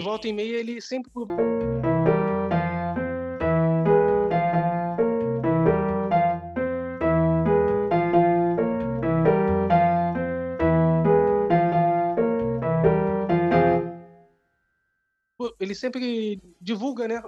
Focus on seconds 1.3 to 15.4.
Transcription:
Already playing: upright bass A#1
1.38 grand piano A#3 A#4 C#5
1.61 upright bass C2
1.83 grand piano E3 E4 E5
2.06 upright bass E2, grand piano G3 G4 A#4
2.27 upright bass F2
2.51 grand piano F3 F4 F5
2.96 grand piano C4 C5
3.40 upright bass E2, grand piano E3 E4 E5
3.85 grand piano G#3 G#4 B4
4.08 upright bass A#1
4.30 grand piano F3 F4 F5
4.53 grand piano F3 F4 F5
4.98 grand piano A#3 A#4 C#5
5.20 upright bass C2
5.43 grand piano E3 E4 E5
5.66 upright bass E2, grand piano G3 G4 A#4
5.88 upright bass F2
6.11 grand piano F3 F4 F5
6.56 grand piano C4 C5
7.01 upright bass E2, grand piano E3 E4 E5
7.45 grand piano G#3 G#4 B4
7.68 upright bass A#1
7.91 grand piano F3 F4 F5
8.13 grand piano F3 F4 F5
8.57 grand piano A#3 A#4 C#5
8.80 upright bass C2
9.02 grand piano E3 E4 E5
9.25 upright bass E2, grand piano G3 G4 A#4
9.47 upright bass F2
9.70 grand piano F3 F4 F5
10.15 grand piano C4 C5
10.59 upright bass E2, grand piano E3 E4 E5
11.04 grand piano G#3 G#4 B4
11.27 upright bass A#1
11.50 grand piano F3 F4 F5
11.72 grand piano F3 F4 F5
12.17 grand piano A#3 A#4 C#5
12.39 upright bass C2
12.62 grand piano E3 E4 E5
12.84 upright bass E2, grand piano G3 G4 A#4
13.07 upright bass F2
13.29 grand piano F3 F4 F5
13.51 upright bass F1, grand piano F3 C4 F4 G#4 C5 F5

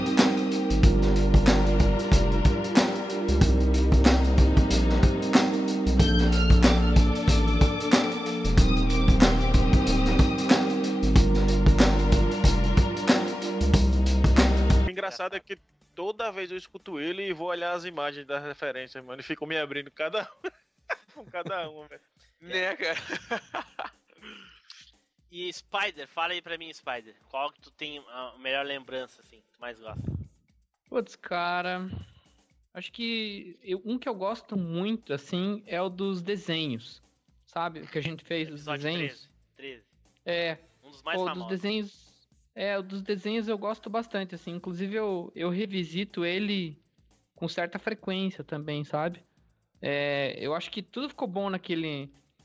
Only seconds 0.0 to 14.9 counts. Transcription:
Already playing: string section D#3 A#3 C4 G4, violin section D#6
0.06 vibraphone G3 C4 D#4 A#4, closed hi-hat
0.18 vibraphone G3 C4 D#4 A#4, snare, clap
0.37 closed hi-hat
0.49 vibraphone G3 C4 D#4 A#4, closed hi-hat
0.70 sub bass G#1, closed hi-hat
0.82 sub bass G1, vibraphone G3 D4 F4 A#4, string section G3 D4 F4 A#4, kick, closed hi-hat
1.02 snare, closed hi-hat
1.16 closed hi-hat
1.34 kick, closed hi-hat
1.47 snare, clap
1.67 closed hi-hat
1.80 kick, closed hi-hat
1.99 closed hi-hat
2.12 sub bass F1, kick, closed hi-hat
2.32 closed hi-hat
2.45 kick, closed hi-hat
2.64 closed hi-hat
2.76 snare, clap
2.95 closed hi-hat
3.09 vibraphone G3 D4 F4 A#4, closed hi-hat
3.28 sub bass C#2, closed hi-hat
3.40 sub bass C2, string section C3 A#3 D#4, vibraphone G3 C4 D#4 A#4, kick, closed hi-hat
3.60 closed hi-hat
3.74 closed hi-hat
3.92 kick, closed hi-hat
4.05 snare, clap
4.24 closed hi-hat
4.37 vibraphone G3 C4 D#4 A#4, kick, closed hi-hat
4.57 kick, closed hi-hat
4.71 sub bass A#1, closed hi-hat
4.90 snare
5.03 kick, closed hi-hat
5.21 vibraphone G3 C4 D#4 A#4, closed hi-hat
5.34 vibraphone G3 C4 D#4 A#4, snare, clap
5.53 closed hi-hat
5.66 vibraphone G3 C4 D#4 A#4, closed hi-hat
5.86 sub bass B1, closed hi-hat
5.96 sub bass A#1, vibraphone F3 A#3 D4 A4, string section A#3 D4 A4, violin section G6, kick, closed hi-hat
6.19 snare, closed hi-hat
6.31 violin section F6, closed hi-hat
6.50 kick, closed hi-hat
6.64 violin section D6, snare, clap
6.82 violin section F6
6.96 violin section D6, kick, closed hi-hat
7.15 closed hi-hat
7.28 sub bass A1, kick, closed hi-hat
7.48 closed hi-hat
7.61 kick, closed hi-hat
7.80 closed hi-hat
7.92 snare, clap
8.12 closed hi-hat
8.24 vibraphone F3 A#3 D4 A4, closed hi-hat
8.44 sub bass E1, closed hi-hat
8.55 sub bass D#1, string section D#3 C4 G4, vibraphone G3 C4 D#4 A#4, violin section D#6, kick, closed hi-hat
8.77 closed hi-hat
8.90 violin section D6, closed hi-hat
9.08 kick, closed hi-hat
9.21 violin section C6, snare, clap
9.40 violin section D6, closed hi-hat
9.53 vibraphone G3 C4 D#4 A#4, violin section D#6, kick, closed hi-hat
9.73 kick, closed hi-hat
9.87 sub bass D1, closed hi-hat
10.06 snare, closed hi-hat
10.19 kick, closed hi-hat
10.38 vibraphone G3 C4 D#4 A#4, closed hi-hat
10.50 vibraphone G3 C4 D#4 A#4, snare, clap
10.70 closed hi-hat
10.81 vibraphone G3 C4 D#4 A#4, closed hi-hat
11.03 sub bass G#1, closed hi-hat
11.15 sub bass G1, vibraphone G3 D4 F4 A#4, string section G3 D4 F4 A#4, kick, closed hi-hat
11.34 snare, closed hi-hat
11.48 closed hi-hat
11.66 kick, closed hi-hat
11.80 snare, clap
11.99 closed hi-hat
12.12 kick, closed hi-hat
12.31 closed hi-hat
12.44 sub bass F1, kick, closed hi-hat
12.64 closed hi-hat
12.77 kick, closed hi-hat
12.97 closed hi-hat
13.09 snare, clap
13.28 closed hi-hat
13.41 vibraphone G3 D4 F4 A#4, closed hi-hat
13.61 sub bass C#2, closed hi-hat
13.74 sub bass C2, string section C3 A#3 D#4, kick, closed hi-hat
13.93 closed hi-hat
14.06 closed hi-hat
14.24 kick, closed hi-hat
14.37 snare, clap
14.57 closed hi-hat
14.70 kick, closed hi-hat

